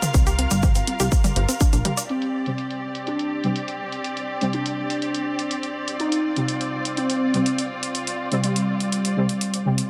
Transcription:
Already playing: string section F4 A#4 F5
0.02 synth arpeggio sound C4, closed hi-hat, mid tom, shaker
0.14 analog synth bass C2, synth arpeggio sound C4, kick, closed hi-hat, shaker
0.27 synth arpeggio sound G4, closed hi-hat, shaker
0.39 synth arpeggio sound C4, closed hi-hat
0.51 analog synth bass G1, synth arpeggio sound G3, closed hi-hat, shaker
0.63 synth arpeggio sound C4, kick, closed hi-hat, mid tom, shaker
0.75 synth arpeggio sound C4, closed hi-hat, shaker
0.87 synth arpeggio sound C4, closed hi-hat
1.00 analog synth bass C2, synth arpeggio sound G4, closed hi-hat, shaker
1.12 synth arpeggio sound C4, kick, closed hi-hat, shaker
1.24 synth arpeggio sound G3, closed hi-hat, mid tom, shaker
1.36 analog synth bass G1, synth arpeggio sound C5, closed hi-hat
1.49 synth arpeggio sound C4, closed hi-hat, shaker
1.60 synth arpeggio sound D4, kick, closed hi-hat, shaker
1.73 analog synth bass A#1, synth arpeggio sound D4, closed hi-hat, shaker
1.85 synth arpeggio sound G3, closed hi-hat, mid tom
1.97 synth arpeggio sound D5, closed hi-hat, shaker
2.09 analog polysynth C4, string section C4 G4 D5, closed hi-hat
2.22 closed hi-hat
2.46 synth stab C3 G3 C4, closed hi-hat
2.58 closed hi-hat
2.71 closed hi-hat
2.95 closed hi-hat
3.07 analog polysynth D4, closed hi-hat
3.19 closed hi-hat
3.44 synth stab C3 G3 C4, closed hi-hat
3.56 closed hi-hat
3.68 closed hi-hat
3.92 closed hi-hat
4.04 closed hi-hat
4.17 closed hi-hat
4.41 synth stab C3 G3 C4, closed hi-hat
4.53 analog polysynth D4, closed hi-hat
4.66 closed hi-hat
4.90 closed hi-hat
5.02 closed hi-hat
5.14 closed hi-hat
5.39 closed hi-hat
5.51 closed hi-hat
5.63 closed hi-hat
5.88 closed hi-hat
6.00 analog polysynth D#4, string section F4, closed hi-hat
6.12 closed hi-hat
6.36 synth stab C3 G3 C4, closed hi-hat
6.48 closed hi-hat
6.61 closed hi-hat
6.85 closed hi-hat
6.97 analog polysynth C4, closed hi-hat
7.10 closed hi-hat
7.34 synth stab C3 G3 C4, closed hi-hat
7.46 closed hi-hat
7.58 closed hi-hat
7.83 closed hi-hat
7.95 closed hi-hat
8.07 closed hi-hat
8.32 synth stab C3 G3 C4, closed hi-hat
8.43 analog polysynth G3, closed hi-hat
8.56 closed hi-hat
8.80 closed hi-hat
8.92 closed hi-hat
9.05 closed hi-hat
9.17 synth stab C3 G3 C4
9.29 closed hi-hat
9.41 closed hi-hat
9.54 closed hi-hat
9.66 synth stab C3 G3 C4
9.78 closed hi-hat

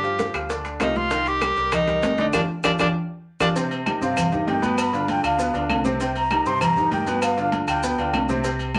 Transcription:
Already playing: fingered electric bass G2, tenor saxophone G4
0.03 grand piano F3 F4 G4, high bongo, high conga, maracas
0.19 high bongo, high conga, high timbale, low timbale, maracas
0.34 fingered electric bass D2, grand piano F3 F4 G4, high bongo, high conga, high timbale, claves, maracas
0.49 grand piano D3 D4 D5, high bongo, high conga, maracas
0.65 high conga, high timbale, maracas
0.80 fingered electric bass C2, grand piano F3 F4 G4, tenor saxophone D#4, high bongo, low bongo, high conga, high timbale, low timbale, claves, maracas
0.95 tenor saxophone F4, high bongo, high conga, maracas
1.11 grand piano D#3 D#4 D#5, high bongo, maracas
1.26 tenor saxophone G4, high conga, high timbale, maracas
1.41 grand piano G3 G4 A#4, high bongo, high conga, high timbale, low timbale, claves, maracas
1.56 fingered electric bass C2, grand piano G3 G4 A#4, high conga, maracas
1.72 tenor saxophone D#4, high bongo, high conga, low conga, high timbale, claves, maracas
1.87 grand piano G3 G4 A#4, high conga, low conga, high timbale, maracas
2.02 fingered electric bass G1, high bongo, low bongo, high conga, low timbale, maracas
2.18 grand piano D3 D4 D5, tenor saxophone D#4, high conga, high timbale, maracas
2.32 fingered electric bass G1, grand piano D4 F4 G4, tenor saxophone D4, high bongo, low conga, high timbale, claves, maracas
2.63 fingered electric bass G1, grand piano D4 F4 G4, tenor saxophone D4, high bongo, low conga, high timbale, claves, maracas
2.78 fingered electric bass G1, grand piano D4 F4 G4, tenor saxophone D4, high bongo, low conga, high timbale, claves, maracas
3.40 fingered electric bass G1, grand piano D4 F4 G4, tenor saxophone D4, high bongo, low conga, high timbale, claves, maracas
3.56 grand piano C3 C4 C5, cowbell, high conga, low agogo, maracas
3.71 high conga, low agogo, maracas
3.86 grand piano D#3 D#4 G4, cowbell, high conga, low agogo, claves, maracas
4.01 fingered electric bass G2, grand piano C3 C4 C5, ocarina F5, high conga, maracas
4.17 cowbell, high conga, low conga, low agogo, claves, maracas
4.32 grand piano D#3 D#4 G4, high conga, low conga, maracas
4.47 fingered electric bass G2, grand piano D#3 D#4 G4, ocarina G5, cowbell, high conga, low timbale, low agogo, maracas
4.62 grand piano B2 B3 B4, high conga, low agogo, maracas
4.78 ocarina B5, cowbell, high conga, low agogo, claves, maracas
4.93 grand piano D3 D4 F4, cowbell, high conga, maracas
5.08 ocarina G5, cowbell, high conga, low agogo, maracas
5.23 fingered electric bass D2, grand piano D3 D4 F4, ocarina F5, high conga, low agogo, claves, maracas
5.38 grand piano B2 B3 B4, cowbell, high conga, maracas
5.53 fingered electric bass D2, grand piano D3 D4 F4, high conga, low agogo, maracas
5.69 fingered electric bass C2, cowbell, high conga, low timbale, low agogo, claves, maracas
5.85 grand piano C3 C4 C5, high conga, maracas
6.00 grand piano C3 C4 C5, ocarina G5, cowbell, high conga, low agogo, maracas
6.15 ocarina A#5, high conga, low agogo, maracas
6.31 grand piano D#3 D#4 G4, cowbell, high conga, low agogo, claves, maracas
6.45 fingered electric bass G2, grand piano C3 C4 C5, ocarina C6, high conga, maracas
6.61 ocarina A#5, cowbell, high conga, low conga, low agogo, claves, maracas
6.76 grand piano D#3 D#4 G4, high conga, low conga, maracas
6.91 fingered electric bass G2, grand piano D#3 D#4 G4, ocarina G5, cowbell, high conga, low agogo, maracas
7.06 grand piano B2 B3 B4, high conga, low agogo, maracas
7.22 ocarina F5, cowbell, high conga, low agogo, claves, maracas
7.37 grand piano D3 D4 F4, cowbell, high conga, maracas
7.52 cowbell, high conga, low agogo, maracas
7.67 fingered electric bass D2, grand piano D3 D4 F4, ocarina G5, high conga, low agogo, claves, maracas
7.83 grand piano B2 B3 B4, cowbell, high conga, maracas
7.98 fingered electric bass D2, grand piano D3 D4 F4, high conga, low agogo, maracas
8.13 fingered electric bass C2, cowbell, high conga, low timbale, low agogo, claves, maracas
8.29 grand piano C3 C4 C5, high conga, maracas
8.44 grand piano C3 C4 C5, cowbell, low agogo, maracas
8.59 high conga, low agogo, maracas
8.74 grand piano D#3, cowbell, high conga, low agogo, claves, maracas

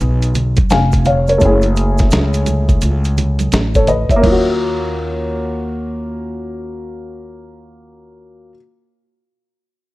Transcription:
Already playing: upright piano B3 D#4 F4 G#4
0.00 upright bass B1
0.22 closed hi-hat, maracas
0.35 closed hi-hat, low conga, maracas
0.56 muted upright bass stroke, kick, closed hi-hat, high conga, maracas
0.70 upright bass F1, upright piano F5 G#5, snare, closed hi-hat, maracas
0.92 kick, closed hi-hat, maracas
1.05 upright piano C#5 F5, closed hi-hat, low conga, maracas
1.27 upright piano A#4 C#5, closed hi-hat, high conga, maracas
1.38 upright bass F#1, upright piano A3 C#4, kick, closed hi-hat, maracas
1.43 upright piano E4 G#4
1.62 closed hi-hat, maracas
1.76 closed hi-hat, maracas
1.98 kick, snare, closed hi-hat, maracas
2.11 upright bass C#2, snare, closed hi-hat, maracas
2.34 closed hi-hat, maracas
2.46 closed hi-hat, high conga, low conga, maracas
2.69 kick, closed hi-hat, maracas
2.81 upright bass C#2, closed hi-hat, maracas
3.04 closed hi-hat, maracas
3.18 closed hi-hat, low conga, maracas
3.39 closed hi-hat, high conga, maracas
3.52 upright bass A1, snare, closed hi-hat, maracas
3.75 upright piano A4 C#5, kick, closed hi-hat, maracas
3.87 upright piano B4 D#5, closed hi-hat, low conga, maracas
4.09 upright piano C#5 E5, muted upright bass stroke, kick, closed hi-hat, high conga, maracas
4.16 upright piano A#3
4.21 upright bass D#2, upright piano C#4, kick, crash, high conga
4.26 upright piano F4
4.31 upright piano F#4

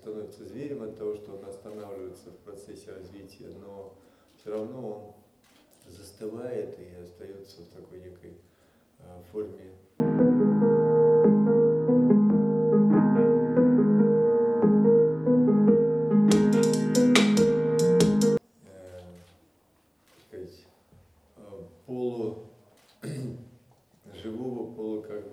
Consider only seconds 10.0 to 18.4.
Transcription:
Already playing: 808-style bass G#1, felt piano B2 D#3 G#3 D#4, impact
10.19 808-style bass G#1, synth keys B3 B4
10.40 synth keys G#3 G#4
10.61 synth keys A#3 A#4
11.24 808-style bass G#1, synth keys G#3 G#4
11.46 synth keys A#3 A#4
11.88 synth keys B3 B4
12.10 synth keys G#3 G#4
12.30 808-style bass G#1, synth keys A#3 A#4
12.72 synth keys G#3 G#4
12.90 808-style bass G#1, felt piano D#3 G#3, synth keys G#4
12.94 felt piano B2 D#4, synth keys G#3
13.15 synth keys A#3 A#4
13.56 808-style bass G#1, synth keys B3 B4
13.78 synth keys G#3 G#4
13.99 synth keys A#3 A#4
14.62 808-style bass G#1, synth keys G#3 G#4
14.84 synth keys A#3 A#4
15.26 synth keys B3 B4
15.47 synth keys G#3 G#4
15.67 808-style bass G#1, synth keys A#3 A#4
16.11 synth keys G#3 G#4
16.28 808-style bass G#1, felt piano D#3 G#3, synth keys G#4, kick, closed hi-hat
16.33 felt piano B2 D#4, synth keys G#3
16.53 synth keys A#3 A#4, closed hi-hat
16.63 closed hi-hat
16.73 closed hi-hat
16.95 synth keys B3 B4, closed hi-hat
17.15 synth keys G#3 G#4, finger snap, snare, closed hi-hat
17.37 808-style bass G#1, synth keys A#3 A#4, kick, closed hi-hat
17.79 808-style bass A#1, closed hi-hat
18.00 808-style bass G#1, synth keys G#3 G#4, kick, closed hi-hat
18.21 synth keys A#3 A#4, closed hi-hat

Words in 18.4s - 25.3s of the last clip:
э, сказать, э, полу живого полу как